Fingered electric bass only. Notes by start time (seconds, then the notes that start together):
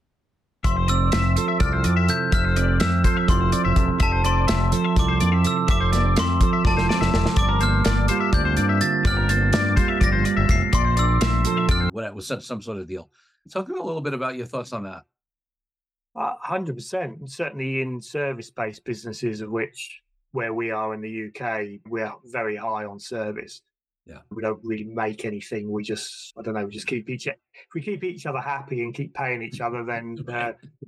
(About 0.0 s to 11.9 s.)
0.65 F1
1.13 F1
1.60 C2
1.85 F2
2.33 F1
2.81 F2
3.29 F1
3.65 F1
3.77 E1
4.00 F1
4.49 F1
4.97 C2
5.22 F2
5.69 F1
6.18 F2
6.65 F1
7.01 F1
7.14 E1
7.37 G1
7.86 G1
8.33 D2
8.58 G2
9.05 G1
9.53 G2
10.01 G1
10.37 G1
10.49 F1
10.74 A#1
11.22 A#1
11.69 F2